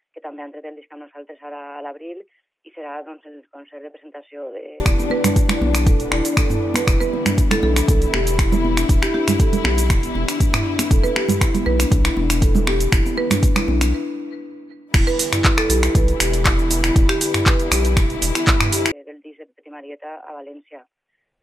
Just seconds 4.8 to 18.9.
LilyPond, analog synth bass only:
\new Staff \with { instrumentName = "Analog synth bass" } { \clef bass \time 4/4 \key e \minor \tempo 4 = 119 e,,8 r4 b,,8 e,,8 e,,8 r4 | e,,8 r4 b,,8 b,,8 e,,4. | e,,8 r4 b,,8 e,,8 e,,8 r4 | e,,8 r4 b,,8 b,,8 e,,4. |
e,,8 r4 b,,8 r2 | e,,8 r4 b,,8 b,,8 e,,4. | e,,8 r4 b,,8 e,,8 e,,8 r4 | }